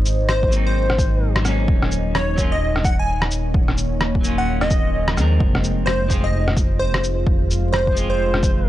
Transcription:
Already playing: G#3 D#4 C5 D#5
0.06 G#1, shaker
0.29 C5, cross-stick
0.43 kick
0.48 F#3 A#3, shaker
0.54 C4 D#4
0.67 C5
0.90 cross-stick
0.99 kick, shaker
1.36 cross-stick
1.41 F#3 A#3, cross-stick, shaker
1.47 C#4 D#4
1.68 D#1 A#3, kick
1.82 cross-stick
1.92 shaker
2.15 C#5, cross-stick
2.36 F#3 A#3 C#4, kick, shaker
2.40 F4
2.52 C#5 D#5
2.76 cross-stick
2.85 F#5, kick, shaker
2.99 G#5
3.22 cross-stick
3.31 D#1, shaker
3.54 D#1, kick
3.68 cross-stick
3.77 D#1, shaker
4.01 cross-stick
4.15 kick
4.21 F#3 A#3, shaker
4.26 C#4 F4
4.38 F#5
4.61 D#5, cross-stick
4.70 kick, shaker
5.08 cross-stick
5.13 D#2 F3 G#3
5.17 C4 A#4, cross-stick, shaker
5.40 F1 G#3, kick
5.55 cross-stick
5.64 shaker
5.74 F4 C5
5.86 C5, cross-stick
6.08 F3 G#3 C4 F4, kick, shaker
6.24 D#5
6.40 F5
6.48 cross-stick
6.57 kick, shaker
6.79 C5
6.94 cross-stick
7.03 F1, shaker
7.27 F1, kick
7.49 F1, shaker
7.72 C5, cross-stick
7.87 kick
7.92 F3 G#3
7.97 C4 F4, shaker
8.10 C5
8.34 cross-stick
8.43 kick, shaker

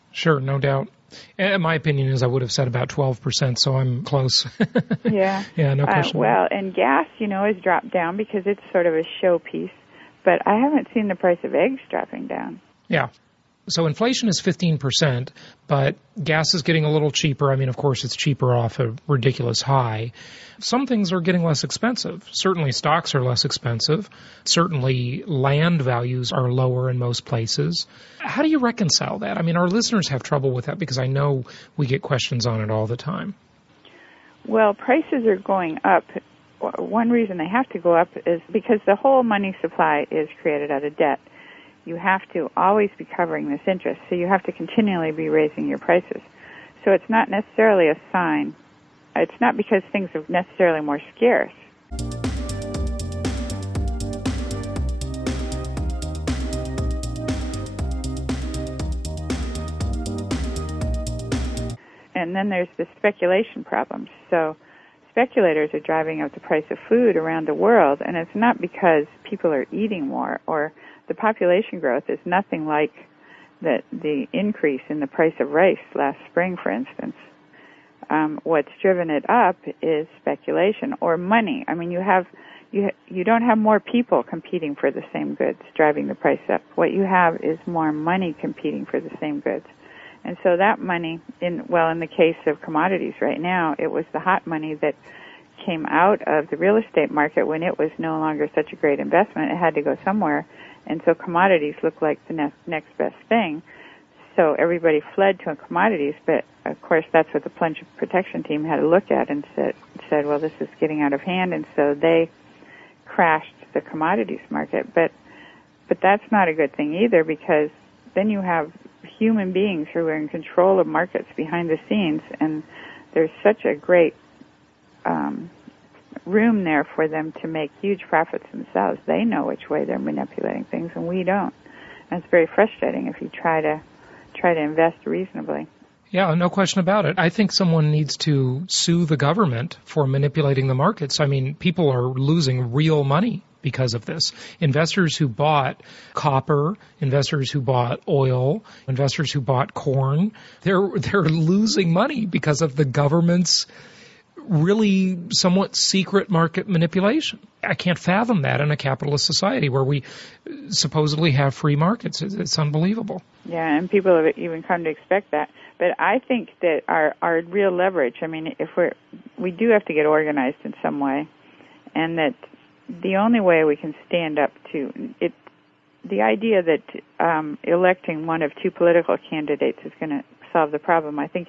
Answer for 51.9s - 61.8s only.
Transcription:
51.99 A#1 A#3 D4 G4 D5, closed hi-hat
52.11 A#1, closed hi-hat
52.24 G1, kick, snare, closed hi-hat
52.37 A#3 D4 G4 D5, closed hi-hat
52.49 G1, closed hi-hat
52.62 G1, closed hi-hat
52.74 F1, kick, closed hi-hat
52.87 closed hi-hat
52.99 F1 A#3 D4 G4 D5, closed hi-hat
53.12 F1, closed hi-hat
53.25 G2, kick, snare, closed hi-hat
53.37 A#3 D4 G4 D5, closed hi-hat
53.50 G2, closed hi-hat
53.63 G2, closed hi-hat
53.75 G1 A#3 D4 G4 F5, kick, closed hi-hat
53.88 closed hi-hat
54.00 G1 A#3 D4 G4 D5, closed hi-hat
54.13 G1, closed hi-hat
54.26 G1, kick, snare, closed hi-hat
54.38 A#3 D4 G4 D5, closed hi-hat
54.51 G1, closed hi-hat
54.63 G1, closed hi-hat
54.76 C2, kick, closed hi-hat
54.89 closed hi-hat
55.01 C2 C4 D#4 G4 D#5, closed hi-hat
55.14 C2, closed hi-hat
55.26 C2, kick, snare, closed hi-hat
55.39 C4 D#4 G4 D#5, closed hi-hat
55.52 C2, closed hi-hat
55.64 C2, closed hi-hat
55.77 D#2 C4 D#4 G4 F5, kick, closed hi-hat
55.90 closed hi-hat
56.02 D#2 C4 D#4 G4 D#5, closed hi-hat
56.15 D#2, closed hi-hat
56.27 C2, kick, snare, closed hi-hat
56.40 C4 D#4 G4 D#5, closed hi-hat
56.53 C2, closed hi-hat
56.65 C2, closed hi-hat
56.78 A#1, kick, closed hi-hat
56.91 closed hi-hat
57.03 A#1 C4 D#4 G4 D#5, closed hi-hat
57.16 A#1, closed hi-hat
57.28 G1, kick, snare, closed hi-hat
57.41 C4 D#4 G4 D#5, closed hi-hat
57.54 G1, closed hi-hat
57.66 G1, closed hi-hat
57.79 C2 C4 D#4 G4 F5, kick, closed hi-hat
57.91 closed hi-hat
58.04 C2 C4 D#4 G4 D#5, closed hi-hat
58.17 C2, closed hi-hat
58.29 C2, kick, snare, closed hi-hat
58.42 C4 D#4 G4 D#5, closed hi-hat
58.54 C2, closed hi-hat
58.67 C2, closed hi-hat
58.79 D#2, kick, closed hi-hat
58.92 closed hi-hat
59.05 D#2 A#3 D#4 G4 D#5, closed hi-hat
59.17 D#2, closed hi-hat
59.30 D#2, kick, snare, closed hi-hat
59.43 A#3 D#4 G4 D#5, closed hi-hat
59.55 D#2, closed hi-hat
59.68 D#2, closed hi-hat
59.80 G2 A#3 D#4 G4 F5, kick, closed hi-hat
59.93 closed hi-hat
60.06 G2 A#3 D#4 G4 D#5, closed hi-hat
60.18 G2, closed hi-hat
60.31 D#2, kick, snare, closed hi-hat
60.44 A#3 D#4 G4 D#5, closed hi-hat
60.56 D#2, closed hi-hat
60.69 D#2, closed hi-hat
60.81 A#1, kick, closed hi-hat
60.94 closed hi-hat
61.07 A#1 A#3 D#4 G4 D#5, closed hi-hat
61.19 A#1, closed hi-hat
61.32 A#1, kick, snare, closed hi-hat
61.44 A#3 D#4 G4 D#5, closed hi-hat
61.57 A#1, closed hi-hat
61.70 A#1, closed hi-hat

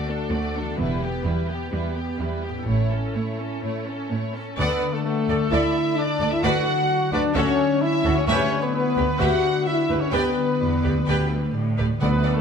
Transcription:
Already playing: D2 D3 A3 D4 F#4 A4
0.09 D4 A4
0.32 D2 A3 F#4 D5
0.56 D4 A4
0.61 E3
0.66 B3
0.70 E4
0.75 E2 B3 G4 B4
0.79 E1 G3 E4
1.02 B3 G4
1.24 E2 G3 E4 B4
1.48 B3 G4
1.72 E2 G3 E4 B4
1.95 B3 G4
2.19 E2 G3 E4 B4
2.42 B3 G4
2.49 A2
2.53 C#4
2.58 E4
2.62 E4 A4 C#5
2.67 A1 A2 A3 C#4 E4
2.90 C#4 A4
3.14 A2 A3 E4 C#5
3.39 C#4 A4
3.62 A2 A3 E4 C#5
3.86 C#4 A4
4.10 A2 A3 E4 C#5
4.33 C#4 A4
4.56 D2 D3 B3 A4 B4 D5 F#5
4.82 D4
4.93 A3 A4
5.04 A3 F#4 A4
5.29 D2 A4 D5
5.51 D2 D3 E4 A4 D5 E5
5.75 A3
5.96 D4 D5
6.20 D2 A4 D5
6.31 E4 E5
6.43 D2 D3 F#4 B4 D5 F#5
6.67 F#3
6.89 B4
7.12 D2 D4 F#4 B4 D5
7.35 D2 D3 C#4 F#4 A4 C#5 E5
7.58 D4
7.81 E4 E5
8.04 D2 F#4 A4 C#5
8.15 C#4 C#5
8.27 D2 D3 C#4 G4 B4 C#5 E5
8.50 D4
8.61 B3 B4
8.73 B3 E4 B4
8.97 D2 G4 B4
9.19 D2 D3 F#4 G4 B4 E5 F#5
9.42 D4
9.65 E4 E5
9.89 D2 G4 B4
10.00 C#4 C#5
10.12 D2 D3 B3 G4 B4 D5 G5
10.37 G3
10.60 E2 D5
10.83 D2 G4 B4 D5
10.97 D2
11.07 D2 D3 G4 B4 D5 G5
11.31 G3
11.54 A2 D5
11.77 D2 G4 B4 D5
12.00 D2 D3 B3 A4 B4 D5 F#5
12.23 F#3 A4 D5 F#5
12.34 A3 A4

